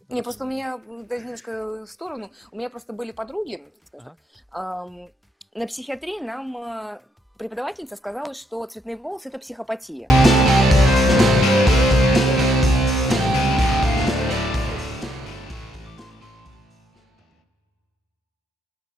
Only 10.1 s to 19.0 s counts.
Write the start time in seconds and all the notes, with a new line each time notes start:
Already playing: C3 G3 C4 G5
10.23 C2 A5, snare, open hi-hat
10.46 C2 C3 G3 C4 G5, open hi-hat
10.60 D5
10.71 C2, kick, open hi-hat
10.86 C5
10.96 open hi-hat
11.08 snare
11.18 A1 C3 G3 C4, snare, open hi-hat
11.41 G2 C3 G3 C4, open hi-hat
11.66 C2 C3 G3 C4 C5, kick, open hi-hat
11.91 C2, kick, open hi-hat
12.13 C2, snare, open hi-hat
12.38 C2 C3 G3 C4, open hi-hat
12.63 C2, kick, open hi-hat
12.87 open hi-hat
13.09 A1 C3 G3 C4 G5, snare, open hi-hat
13.34 C#2 C3 G3 C4, open hi-hat
13.58 D1 D2 A2 D3, kick, open hi-hat
13.83 D1 F5, kick, open hi-hat
13.96 snare
14.06 D1 D5, snare, open hi-hat
14.19 C5
14.29 D1 D2 A2 D3 D5, open hi-hat
14.54 D1, kick, open hi-hat
14.79 open hi-hat
15.01 C2 D2 A2 D3, snare, open hi-hat
15.26 G1 D2 A2 D3, open hi-hat
15.48 A1 A2 E3 A3, kick, open hi-hat
15.74 A1, kick, open hi-hat
15.86 D6
15.98 A1 C6, snare, open hi-hat
16.10 D6
16.21 A1 A2 E3 A3 C6, open hi-hat
16.45 A1 A5, kick, open hi-hat
16.70 open hi-hat
16.93 G1 A2 E3 A3, snare
17.18 E2 A2 E3 A3, mid tom
17.31 floor tom